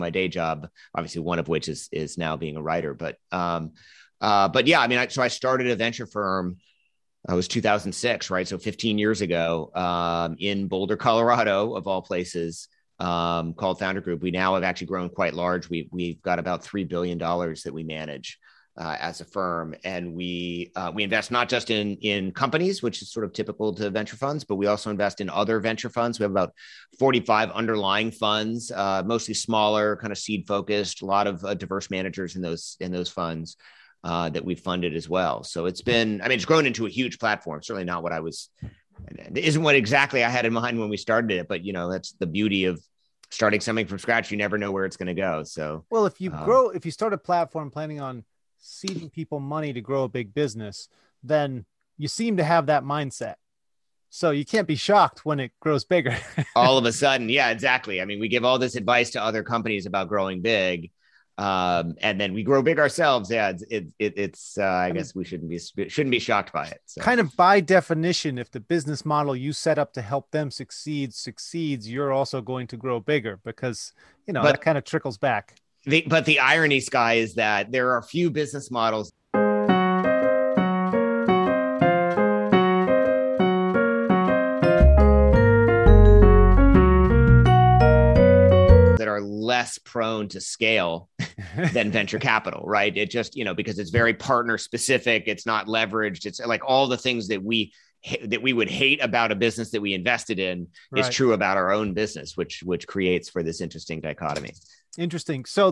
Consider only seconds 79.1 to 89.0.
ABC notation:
X:1
M:4/4
L:1/8
Q:1/4=170
K:Db
V:1 name="Vibraphone"
z8 | z8 | z8 | z6 z e- |
e c2 B3 A A- | A z6 g- | g e2 d3 _c =c |]
V:2 name="Grand piano"
z [A,Ac]2 [G,Gg]2 [Cce] [Cce]2 | [G,Gg]2 [B,Bd]2 [G,Gg] [Cce]2 [F,Ff]- | [F,Ff] [A,Ac]2 [G,Gg]2 [Cce] [Cce]2 | [G,Gg]2 [B,Bd]2 [G,Gg] [Cce]2 [F,Ff] |
z [A,A]2 [B,B]2 [Ff] [A,A]2 | [G,G]2 [Dd] [G,G]2 [B,B]2 [Gg]- | [Gg] [B,B]2 [_C_c]2 [Gg] [B,B]2 |]
V:3 name="Upright bass" clef=bass
z8 | z8 | z8 | z8 |
D,,3 A,,,3 G,,,2- | G,,,3 D,,2 C,, _C,,2- | _C,,3 G,,3 F,,2 |]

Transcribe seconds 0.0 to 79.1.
my day job, obviously one of which is is now being a writer, but um, uh, but yeah, I mean, I, so I started a venture firm. I was 2006, right? So 15 years ago, um, in Boulder, Colorado, of all places um, called Foundry Group. We now have actually grown quite large. We, we've got about $3 billion that we manage. uh, as a firm, and we uh, we invest not just in in companies, which is sort of typical to venture funds, but we also invest in other venture funds. We have about forty five underlying funds, uh, mostly smaller, kind of seed focused. A lot of uh, diverse managers in those in those funds. Uh, that we've funded as well. So it's been, I mean, it's grown into a huge platform. Certainly not what I was, isn't what exactly I had in mind when we started it, but you know, that's the beauty of starting something from scratch. You never know where it's going to go. So, well, if you um, grow, if you start a platform planning on seeding people money to grow a big business, then you seem to have that mindset. So you can't be shocked when it grows bigger. all of a sudden, yeah, exactly. I mean, we give all this advice to other companies about growing big, um, and then we grow big ourselves. Yeah, it's it, it, it's. Uh, I, I guess mean, we shouldn't be shouldn't be shocked by it. So. Kind of by definition, if the business model you set up to help them succeed succeeds, you're also going to grow bigger because you know but, that kind of trickles back. The, but the irony, Sky, is that there are a few business models